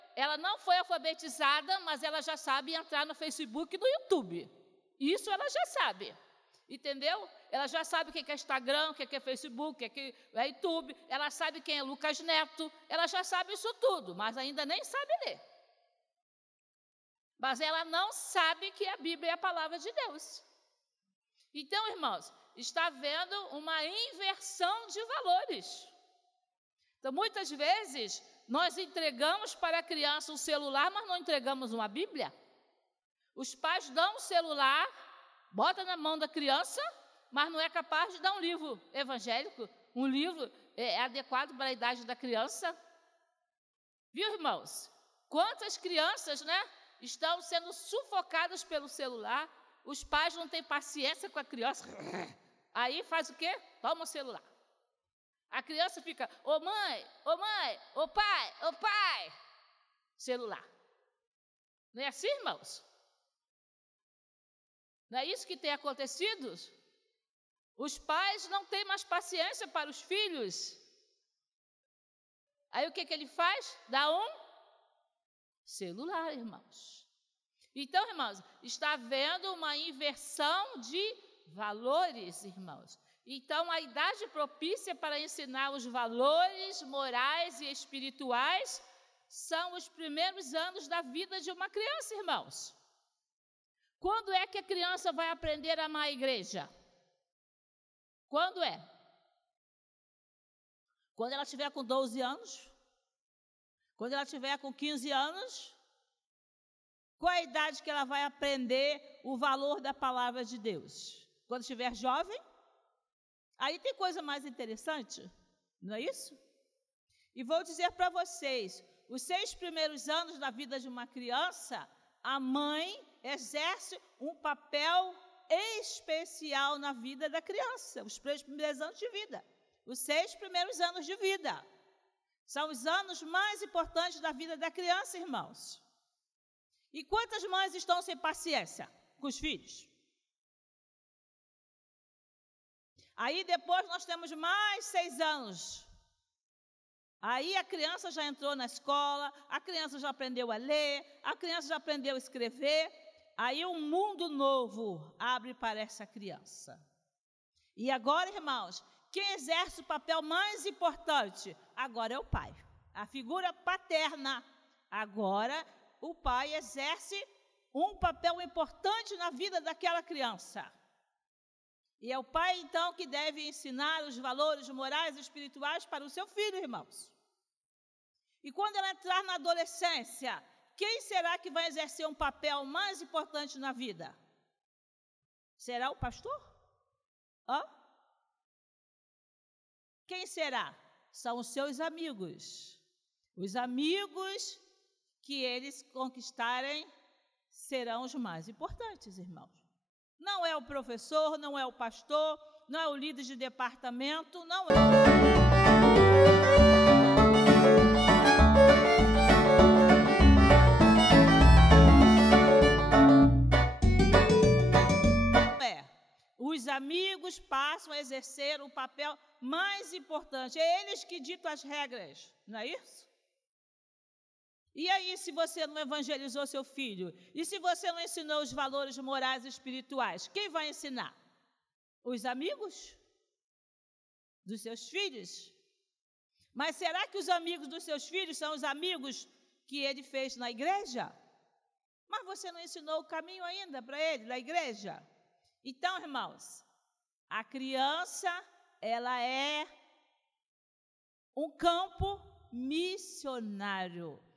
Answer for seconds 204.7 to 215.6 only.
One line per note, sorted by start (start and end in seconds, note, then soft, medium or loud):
204.70 204.92 D4 medium
204.70 206.04 F#4 medium
204.75 204.94 D2 medium
204.75 205.04 D3 medium
204.75 205.05 A3 medium
204.75 204.89 D5 medium
204.90 205.22 D4 medium
204.90 205.07 C#5 medium
205.05 205.31 C#2 medium
205.05 205.21 D3 medium
205.05 205.15 A3 medium
205.05 205.21 A3 medium
205.05 205.49 A3 medium
205.05 205.22 D4 loud
205.05 205.15 F#4 loud
205.05 205.20 F#4 loud
205.05 205.20 A4 medium
205.05 205.15 D5 loud
205.05 205.16 F#5 loud
205.21 205.36 D4 medium
205.21 205.36 D4 soft
205.21 205.35 F#4 medium
205.21 205.37 G4 medium
205.35 205.61 B1 medium
205.35 205.93 A2 medium
205.35 205.52 D4 medium
205.35 205.50 F#4 medium
205.50 205.82 D4 medium
205.50 205.66 G4 medium
205.64 205.91 A1 medium
205.64 205.82 D3 medium
205.64 205.75 A3 loud
205.64 205.96 A3 medium
205.64 205.82 A3 medium
205.64 205.82 D4 medium
205.64 205.75 F#4 medium
205.64 205.81 F#4 loud
205.64 205.83 A4 medium
205.64 205.76 D5 loud
205.64 205.76 F#5 medium
205.82 206.12 D4 medium
205.82 205.96 D4 medium
205.82 205.95 F#4 medium
205.82 205.97 A#4 medium
205.95 206.34 G1 medium
205.95 206.54 G2 medium
205.95 206.25 G3 medium
205.95 207.13 G4 loud
205.95 206.11 B4 medium
206.12 206.57 D4 medium
206.12 206.27 C#5 medium
206.25 206.55 G3 medium
206.25 206.70 G3 medium
206.25 206.36 B3 medium
206.25 206.55 B3 medium
206.25 206.56 D4 loud
206.25 206.36 G4 medium
206.25 206.56 G4 loud
206.25 206.42 D5 medium
206.25 206.36 D5 loud
206.25 206.36 G5 loud
206.42 206.84 G4 medium
206.42 207.13 D5 medium
206.56 206.95 D2 medium
206.56 206.86 B2 medium
206.56 207.33 D4 medium
206.73 207.02 B3 medium
206.86 207.16 C#3 medium
206.86 207.17 G3 medium
206.86 206.96 B3 medium
206.86 206.96 G4 medium
206.86 206.97 D5 medium
206.86 206.97 G5 loud
207.03 207.17 B3 medium
207.17 207.55 D2 medium
207.17 207.45 D3 medium
207.17 207.47 A3 medium
207.17 209.66 A4 loud
207.33 207.64 D4 medium
207.33 207.48 F#5 loud
207.46 207.76 D3 medium
207.46 207.57 A3 loud
207.46 208.08 A3 medium
207.46 207.76 A3 medium
207.46 207.76 D4 medium
207.46 207.57 F#4 medium
207.46 207.77 F#4 loud
207.46 207.57 D5 loud
207.46 207.65 E5 medium
207.46 207.57 F#5 loud
207.64 207.77 D4 medium
207.64 207.79 C#5 medium
207.77 208.16 A1 medium
207.77 208.35 A2 medium
207.77 207.95 D4 medium
207.77 207.94 D5 medium
207.94 208.25 D4 medium
207.94 208.09 F#5 loud
208.07 208.23 D3 medium
208.07 208.17 A3 medium
208.07 208.24 A3 medium
208.07 208.38 A3 medium
208.07 208.24 D4 medium
208.07 208.17 F#4 medium
208.07 208.22 F#4 medium
208.07 208.18 D5 medium
208.07 208.18 F#5 medium
208.07 208.23 B5 loud
208.23 208.55 D4 medium
208.23 208.38 D4 medium
208.23 208.37 F#4 medium
208.23 208.37 G#5 loud
208.38 208.76 D2 medium
208.38 208.66 D3 medium
208.38 208.69 A3 medium
208.55 208.84 D4 medium
208.55 208.70 C#5 medium
208.67 208.97 D3 medium
208.67 208.78 A3 medium
208.67 208.97 A3 medium
208.67 209.29 A3 medium
208.67 208.97 D4 loud
208.67 208.78 F#4 medium
208.67 208.98 F#4 loud
208.67 208.78 D5 loud
208.67 208.83 D5 medium
208.67 208.78 F#5 loud
208.84 208.98 D4 medium
208.84 209.00 F5 medium
208.98 209.36 A1 medium
208.98 209.56 A2 medium
208.98 209.14 D4 medium
208.98 209.15 F#5 medium
209.15 209.45 D4 medium
209.15 209.31 G5 loud
209.28 209.57 D3 medium
209.28 209.38 A3 medium
209.28 209.57 A3 medium
209.28 209.59 A3 medium
209.28 209.58 D4 medium
209.28 209.38 F#4 medium
209.28 209.58 F#4 loud
209.28 209.39 D5 medium
209.28 209.46 E5 medium
209.28 209.39 F#5 medium
209.46 209.75 D4 medium
209.46 209.60 C#5 medium
209.58 209.96 D2 medium
209.58 209.87 D3 medium
209.58 210.37 A3 medium
209.58 210.80 F#4 loud
209.58 209.75 D5 medium
209.76 209.88 D4 medium
209.76 209.91 C#5 medium
209.88 210.04 D3 medium
209.88 209.99 A3 medium
209.88 210.05 A3 medium
209.88 210.05 D4 medium
209.88 209.99 F#4 medium
209.88 210.04 F#4 medium
209.88 210.05 A4 medium
209.88 209.99 D5 medium
209.88 209.99 F#5 loud
210.05 210.19 D4 medium
210.05 210.20 D4 soft
210.05 210.19 F#4 medium
210.05 210.22 G4 medium
210.19 210.45 C#2 medium
210.19 210.48 F#2 medium
210.19 210.50 D4 medium
210.19 210.36 F#4 medium
210.37 210.81 A3 medium
210.37 210.52 G4 medium
210.49 210.75 B1 medium
210.49 210.79 B2 medium
210.49 210.59 A3 medium
210.49 210.66 D4 medium
210.49 210.59 F#4 medium
210.49 210.68 A4 medium
210.49 210.60 D5 loud
210.49 210.60 F#5 medium
210.67 210.81 D4 medium
210.67 210.83 A#4 medium
210.80 210.99 A1 medium
210.80 211.38 A2 medium
210.80 211.10 A3 medium
210.80 212.05 E4 medium
210.80 210.96 A5 medium
210.97 211.38 E4 medium
210.97 211.12 F#5 loud
211.10 211.36 A1 medium
211.10 211.39 E3 medium
211.10 211.20 A3 loud
211.10 211.39 A3 medium
211.10 211.54 A3 medium
211.10 211.40 C#4 medium
211.10 211.20 E4 medium
211.10 211.40 E4 medium
211.10 211.20 C#5 loud
211.10 211.27 E5 medium
211.10 211.21 A5 loud
211.27 211.69 G4 medium
211.27 211.42 G5 medium
211.40 211.66 B1 medium
211.40 211.99 E2 medium
211.40 211.84 E4 medium
211.40 211.58 A5 medium
211.57 211.86 C#4 medium
211.57 211.72 G5 loud
211.70 211.96 C#2 medium
211.70 211.86 E3 medium
211.70 211.80 A3 medium
211.70 212.00 A3 medium
211.70 211.87 A3 medium
211.70 211.87 C#4 loud
211.70 211.81 E4 medium
211.70 211.86 E4 medium
211.70 211.81 C#5 medium
211.70 211.89 F#5 medium
211.70 211.81 A5 medium
211.87 212.01 C#4 medium
211.87 212.02 C#4 soft
211.87 212.01 E4 medium
211.87 212.03 F5 medium
212.00 212.38 D2 medium
212.00 212.30 D3 medium
212.00 212.31 A3 medium
212.00 213.04 F#4 medium
212.00 212.19 F#5 loud
212.17 212.47 D4 medium
212.17 212.33 E5 loud
212.31 212.60 D3 medium
212.31 212.41 A3 medium
212.31 212.60 A3 medium
212.31 212.75 A3 medium
212.31 212.61 D4 medium
212.31 212.41 F#4 medium
212.31 212.61 F#4 loud
212.31 212.49 D5 medium
212.31 212.41 D5 loud
212.31 212.42 F#5 loud
212.47 212.61 D4 medium
212.47 212.61 C#5 medium
212.61 212.99 A1 medium
212.61 212.91 D3 medium
212.61 212.77 D4 medium
212.61 212.72 D5 medium
212.78 213.08 D4 medium
212.91 213.21 C#3 medium
212.91 213.01 A3 medium
212.91 213.23 A3 medium
212.91 213.02 F#4 medium
212.91 213.02 D5 medium
212.91 213.02 F#5 loud
213.09 213.22 D4 medium
213.22 213.60 B1 medium
213.51 213.62 B3 medium
213.51 213.60 B3 medium
213.51 213.60 D4 medium
213.51 213.62 F#4 loud
213.51 213.62 D5 medium
213.51 213.62 F#5 loud
213.82 214.21 F#1 medium
213.82 213.98 F#4 medium
213.99 214.12 G4 medium
214.12 214.22 B3 medium
214.12 214.21 B3 medium
214.12 214.21 D4 medium
214.12 214.23 F#4 medium
214.12 214.29 A4 medium
214.12 214.23 D5 medium
214.12 214.23 F#5 medium
214.29 214.42 B4 loud
214.42 214.81 B1 medium
214.42 214.59 D5 medium
214.59 214.73 F#4 medium
214.72 214.83 B3 medium
214.72 214.81 B3 medium
214.72 214.81 D4 medium
214.72 214.83 F#4 medium
214.72 214.89 B4 medium
214.72 214.83 D5 medium
214.72 214.84 F#5 loud
214.89 215.02 D5 medium
215.03 215.41 F#1 medium
215.03 215.60 D5 medium
215.33 215.43 B3 medium
215.33 215.42 B3 medium
215.33 215.42 D4 medium
215.33 215.44 F#4 medium
215.33 215.44 D5 loud
215.33 215.44 F#5 loud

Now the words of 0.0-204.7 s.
Ela não foi alfabetizada, mas ela já sabe entrar no Facebook e no YouTube. Isso ela já sabe. Entendeu? Ela já sabe o que é Instagram, o que é Facebook, o que é YouTube, ela sabe quem é Lucas Neto, ela já sabe isso tudo, mas ainda nem sabe ler. Mas ela não sabe que a Bíblia é a palavra de Deus. Então, irmãos, está havendo uma inversão de valores. Então, muitas vezes, nós entregamos para a criança um celular, mas não entregamos uma Bíblia. Os pais dão o celular, bota na mão da criança, mas não é capaz de dar um livro evangélico, um livro é, adequado para a idade da criança. Viu, irmãos? Quantas crianças, né, estão sendo sufocadas pelo celular? Os pais não têm paciência com a criança. Aí faz o quê? Toma o celular. A criança fica, ô mãe, ô mãe, ô pai, ô pai. Celular. Não é assim, irmãos? Não é isso que tem acontecido? Os pais não têm mais paciência para os filhos. Aí o que, que ele faz? Dá um celular, irmãos. Então, irmãos, está havendo uma inversão de valores, irmãos. Então, a idade propícia para ensinar os valores morais e espirituais são os primeiros anos da vida de uma criança, irmãos. Quando é que a criança vai aprender a amar a igreja? Quando é? Quando ela tiver com 12 anos? Quando ela tiver com 15 anos? Qual é a idade que ela vai aprender o valor da palavra de Deus? Quando estiver jovem? Aí tem coisa mais interessante, não é isso? E vou dizer para vocês: os seis primeiros anos da vida de uma criança a mãe exerce um papel especial na vida da criança, os primeiros anos de vida, os seis primeiros anos de vida. São os anos mais importantes da vida da criança, irmãos. E quantas mães estão sem paciência com os filhos? Aí depois nós temos mais seis anos. Aí a criança já entrou na escola, a criança já aprendeu a ler, a criança já aprendeu a escrever. Aí um mundo novo abre para essa criança. E agora, irmãos, quem exerce o papel mais importante? Agora é o pai. A figura paterna. Agora o pai exerce um papel importante na vida daquela criança. E é o pai, então, que deve ensinar os valores morais e espirituais para o seu filho, irmãos. E quando ela entrar na adolescência, quem será que vai exercer um papel mais importante na vida? Será o pastor? Hã? Quem será? São os seus amigos. Os amigos que eles conquistarem serão os mais importantes, irmãos. Não é o professor, não é o pastor, não é o líder de departamento, não